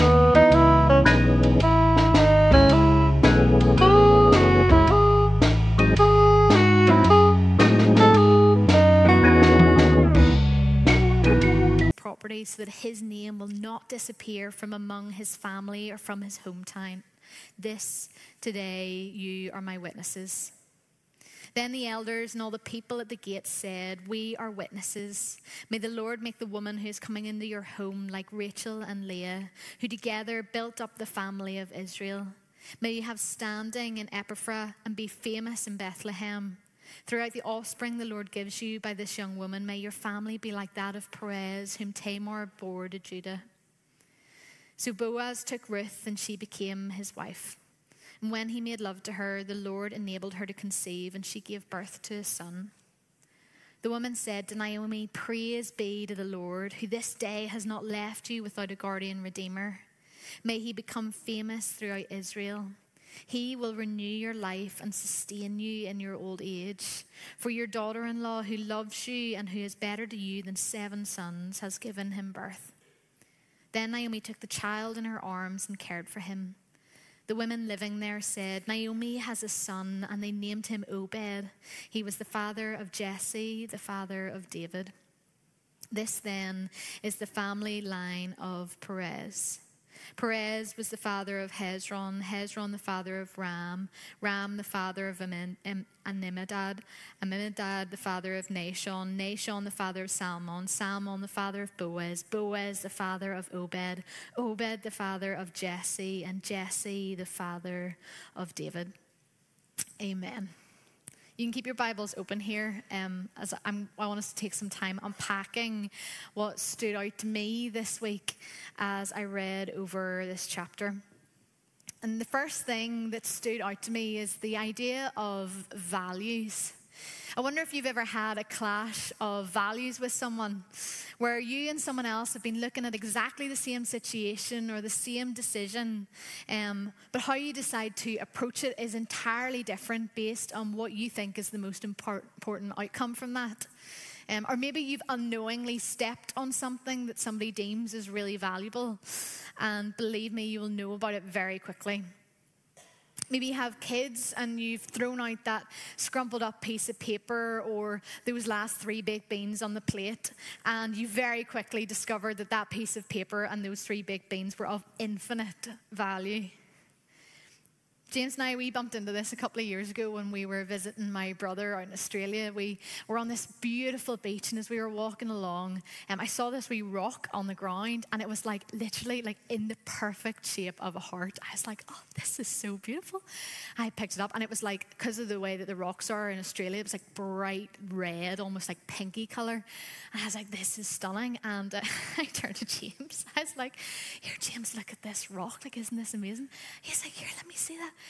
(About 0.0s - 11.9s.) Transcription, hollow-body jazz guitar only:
0, 0, Header, 1, 2, 480
1, 0, Start_track
1, 0, Key_signature, 4, "minor"
1, 0, Tempo, 544959
1, 1410, Time_signature, 4, 2, 24, 8
1, 10490, End_track
2, 0, Start_track
2, 0, Title_t, "Hollow-body jazz guitar"
2, 0, Program_c, 0, 26
2, 306, Note_on_c, 0, 52, 63
2, 307, Note_on_c, 0, 59, 65
2, 312, Note_on_c, 0, 63, 67
2, 904, Note_off_c, 0, 52, 0
2, 905, Note_off_c, 0, 59, 0
2, 907, Note_off_c, 0, 63, 0
2, 2210, Note_on_c, 0, 56, 64
2, 2219, Note_on_c, 0, 61, 74
2, 2224, Note_on_c, 0, 64, 70
2, 2816, Note_off_c, 0, 56, 0
2, 2820, Note_off_c, 0, 61, 0
2, 2823, Note_off_c, 0, 64, 0
2, 4133, Note_on_c, 0, 56, 66
2, 4142, Note_on_c, 0, 61, 71
2, 4147, Note_on_c, 0, 64, 72
2, 4273, Note_off_c, 0, 56, 0
2, 4277, Note_off_c, 0, 61, 0
2, 4280, Note_off_c, 0, 64, 0
2, 6057, Note_on_c, 0, 54, 68
2, 6061, Note_on_c, 0, 60, 73
2, 6064, Note_on_c, 0, 63, 73
2, 6195, Note_off_c, 0, 54, 0
2, 6197, Note_off_c, 0, 60, 0
2, 6199, Note_off_c, 0, 63, 0
2, 7970, Note_on_c, 0, 52, 72
2, 7978, Note_on_c, 0, 59, 75
2, 7982, Note_on_c, 0, 63, 70
2, 8577, Note_off_c, 0, 52, 0
2, 8581, Note_off_c, 0, 59, 0
2, 8583, Note_off_c, 0, 63, 0
2, 8937, Note_on_c, 0, 52, 74
2, 8943, Note_on_c, 0, 59, 79
2, 8950, Note_on_c, 0, 63, 86
2, 9076, Note_off_c, 0, 52, 0
2, 9079, Note_off_c, 0, 59, 0
2, 9082, Note_off_c, 0, 63, 0
2, 9897, Note_on_c, 0, 52, 71
2, 9909, Note_on_c, 0, 59, 76
2, 9909, Note_on_c, 0, 63, 73
2, 10490, Note_off_c, 0, 52, 0
2, 10490, Note_off_c, 0, 59, 0
2, 10490, Note_off_c, 0, 63, 0
2, 10490, End_track
0, 0, End_of_file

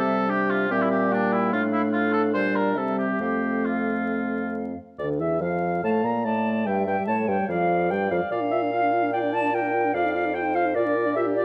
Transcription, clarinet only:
0, 0, Header, 1, 2, 480
1, 0, Start_track
1, 0, Key_signature, -1, "major"
1, 0, Tempo, 412655
1, 1773, Time_signature, 4, 2, 24, 8
1, 3215, Tempo, 446097
1, 5615, Key_signature, -1, "minor"
1, 5615, Tempo, 421053
1, 7055, Tempo, 408998
1, 13142, End_track
2, 0, Start_track
2, 0, Title_t, "Clarinet"
2, 0, Program_c, 0, 71
2, 0, Note_on_c, 0, 60, 51
2, 338, Note_on_c, 0, 62, 59
2, 356, Note_off_c, 0, 60, 0
2, 813, Note_off_c, 0, 62, 0
2, 820, Note_on_c, 0, 60, 51
2, 1298, Note_on_c, 0, 58, 58
2, 1315, Note_off_c, 0, 60, 0
2, 1784, Note_on_c, 0, 62, 55
2, 1801, Note_off_c, 0, 58, 0
2, 3236, Note_on_c, 0, 60, 45
2, 3252, Note_off_c, 0, 62, 0
2, 3692, Note_off_c, 0, 60, 0
2, 3699, Note_on_c, 0, 60, 43
2, 5350, Note_off_c, 0, 60, 0
2, 6573, Note_on_c, 0, 77, 50
2, 7019, Note_off_c, 0, 77, 0
2, 7050, Note_on_c, 0, 74, 47
2, 7539, Note_on_c, 0, 76, 52
2, 7557, Note_off_c, 0, 74, 0
2, 8033, Note_on_c, 0, 73, 51
2, 8050, Note_off_c, 0, 76, 0
2, 8523, Note_on_c, 0, 74, 50
2, 8541, Note_off_c, 0, 73, 0
2, 9459, Note_off_c, 0, 74, 0
2, 9466, Note_on_c, 0, 77, 61
2, 10411, Note_off_c, 0, 77, 0
2, 10430, Note_on_c, 0, 74, 59
2, 10899, Note_off_c, 0, 74, 0
2, 10916, Note_on_c, 0, 70, 55
2, 11377, Note_on_c, 0, 74, 62
2, 11394, Note_off_c, 0, 70, 0
2, 11853, Note_on_c, 0, 72, 57
2, 11871, Note_off_c, 0, 74, 0
2, 12336, Note_on_c, 0, 70, 62
2, 12354, Note_off_c, 0, 72, 0
2, 12813, Note_on_c, 0, 67, 66
2, 12831, Note_off_c, 0, 70, 0
2, 13142, Note_off_c, 0, 67, 0
2, 13142, End_track
0, 0, End_of_file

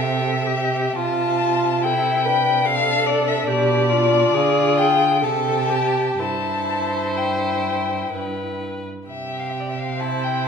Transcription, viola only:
0, 0, Header, 1, 2, 480
1, 0, Start_track
1, 0, Key_signature, 0, "major"
1, 0, Tempo, 998336
1, 466, Time_signature, 3, 2, 24, 8
1, 466, Tempo, 869565
1, 946, Tempo, 818554
1, 1906, Tempo, 875912
1, 2866, Tempo, 964630
1, 4786, Tempo, 909091
1, 5517, End_track
2, 0, Start_track
2, 0, Title_t, "Viola"
2, 0, Program_c, 0, 41
2, 0, Note_on_c, 0, 69, 80
2, 226, Note_on_c, 0, 67, 78
2, 234, Note_off_c, 0, 69, 0
2, 467, Note_on_c, 0, 65, 76
2, 475, Note_off_c, 0, 67, 0
2, 950, Note_on_c, 0, 69, 84
2, 959, Note_off_c, 0, 65, 0
2, 1186, Note_on_c, 0, 71, 76
2, 1195, Note_off_c, 0, 69, 0
2, 1423, Note_on_c, 0, 69, 90
2, 1432, Note_off_c, 0, 71, 0
2, 1901, Note_on_c, 0, 67, 84
2, 1910, Note_off_c, 0, 69, 0
2, 2135, Note_on_c, 0, 65, 83
2, 2144, Note_off_c, 0, 67, 0
2, 2378, Note_on_c, 0, 68, 94
2, 2386, Note_off_c, 0, 65, 0
2, 2863, Note_off_c, 0, 68, 0
2, 2866, Note_on_c, 0, 69, 86
2, 3099, Note_on_c, 0, 67, 73
2, 3106, Note_off_c, 0, 69, 0
2, 3345, Note_on_c, 0, 64, 76
2, 3352, Note_off_c, 0, 67, 0
2, 4548, Note_off_c, 0, 64, 0
2, 5266, Note_on_c, 0, 72, 63
2, 5517, Note_off_c, 0, 72, 0
2, 5517, End_track
0, 0, End_of_file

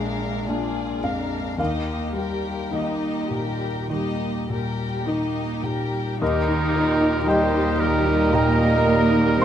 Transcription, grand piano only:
0, 0, Header, 1, 2, 480
1, 0, Start_track
1, 0, Key_signature, -3, "major"
1, 0, Tempo, 1102941
1, 692, Time_signature, 4, 2, 24, 8
1, 692, Tempo, 1153846
1, 2612, Tempo, 1063830
1, 4075, End_track
2, 0, Start_track
2, 0, Title_t, "Grand piano"
2, 0, Program_c, 0, 0
2, 0, Control_c, 0, 64, 127
2, 0, Note_on_c, 0, 34, 44
2, 0, Note_on_c, 0, 56, 30
2, 0, Note_on_c, 0, 79, 45
2, 211, Note_on_c, 0, 62, 37
2, 355, Note_off_c, 0, 56, 0
2, 429, Note_off_c, 0, 79, 0
2, 448, Note_on_c, 0, 41, 31
2, 451, Note_on_c, 0, 77, 45
2, 595, Note_off_c, 0, 62, 0
2, 676, Note_off_c, 0, 34, 0
2, 677, Note_off_c, 0, 77, 0
2, 687, Note_on_c, 0, 39, 35
2, 693, Note_off_c, 0, 41, 0
2, 694, Note_on_c, 0, 77, 45
2, 700, Control_c, 0, 64, 0
2, 767, Control_c, 0, 64, 127
2, 915, Note_on_c, 0, 55, 31
2, 1152, Note_off_c, 0, 77, 0
2, 1160, Note_on_c, 0, 63, 34
2, 1167, Note_on_c, 0, 75, 30
2, 1305, Note_off_c, 0, 55, 0
2, 1405, Note_on_c, 0, 46, 28
2, 1553, Note_off_c, 0, 63, 0
2, 1637, Note_off_c, 0, 39, 0
2, 1665, Note_on_c, 0, 55, 31
2, 1800, Note_off_c, 0, 46, 0
2, 1901, Note_on_c, 0, 46, 29
2, 2046, Note_off_c, 0, 55, 0
2, 2136, Note_on_c, 0, 63, 35
2, 2281, Note_off_c, 0, 46, 0
2, 2360, Note_off_c, 0, 75, 0
2, 2373, Note_on_c, 0, 46, 29
2, 2521, Note_off_c, 0, 63, 0
2, 2611, Note_off_c, 0, 46, 0
2, 2616, Note_on_c, 0, 75, 55
2, 2617, Note_on_c, 0, 39, 52
2, 2619, Note_on_c, 0, 63, 45
2, 2620, Note_on_c, 0, 70, 41
2, 2622, Control_c, 0, 64, 0
2, 2692, Control_c, 0, 64, 127
2, 2730, Note_off_c, 0, 63, 0
2, 2737, Note_on_c, 0, 63, 43
2, 2852, Note_off_c, 0, 70, 0
2, 2859, Note_on_c, 0, 70, 48
2, 2931, Note_off_c, 0, 63, 0
2, 2975, Note_on_c, 0, 63, 46
2, 3051, Note_off_c, 0, 70, 0
2, 3082, Note_off_c, 0, 75, 0
2, 3093, Note_on_c, 0, 55, 43
2, 3096, Note_on_c, 0, 79, 54
2, 3100, Note_on_c, 0, 67, 45
2, 3100, Note_on_c, 0, 75, 43
2, 3168, Note_off_c, 0, 63, 0
2, 3215, Note_on_c, 0, 63, 42
2, 3285, Note_off_c, 0, 55, 0
2, 3323, Note_on_c, 0, 70, 45
2, 3405, Note_off_c, 0, 63, 0
2, 3448, Note_on_c, 0, 63, 45
2, 3519, Note_off_c, 0, 70, 0
2, 3554, Note_off_c, 0, 79, 0
2, 3556, Note_off_c, 0, 67, 0
2, 3556, Note_off_c, 0, 75, 0
2, 3557, Note_off_c, 0, 39, 0
2, 3571, Note_on_c, 0, 82, 61
2, 3573, Note_on_c, 0, 46, 47
2, 3576, Note_on_c, 0, 70, 49
2, 3579, Note_on_c, 0, 79, 46
2, 3642, Note_off_c, 0, 63, 0
2, 3688, Note_on_c, 0, 63, 42
2, 3766, Note_off_c, 0, 46, 0
2, 3806, Note_off_c, 0, 70, 0
2, 3813, Note_on_c, 0, 70, 46
2, 3884, Note_off_c, 0, 63, 0
2, 3924, Note_on_c, 0, 63, 41
2, 4006, Note_off_c, 0, 70, 0
2, 4035, Note_off_c, 0, 82, 0
2, 4039, Note_off_c, 0, 79, 0
2, 4042, Note_on_c, 0, 55, 47
2, 4061, Note_on_c, 0, 84, 60
2, 4075, Note_off_c, 0, 55, 0
2, 4075, Note_off_c, 0, 63, 0
2, 4075, Note_off_c, 0, 84, 0
2, 4075, End_track
0, 0, End_of_file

